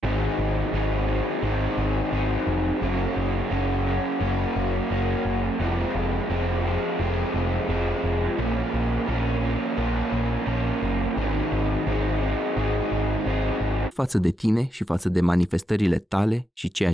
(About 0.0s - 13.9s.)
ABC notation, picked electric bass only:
X:1
M:4/4
L:1/8
Q:1/4=86
K:Abmix
V:1 name="Picked electric bass" clef=bass
A,,, A,,, A,,,2 A,,, A,,, A,,, F,,, | G,,, G,,, G,,,2 G,,, G,,, G,,, G,,, | F,,, F,,, F,,,2 F,,, F,,, F,,, F,,, | B,,, B,,, B,,,2 B,,, B,,, B,,, G,,, |
A,,, A,,, A,,,2 A,,, A,,, A,,, A,,, |]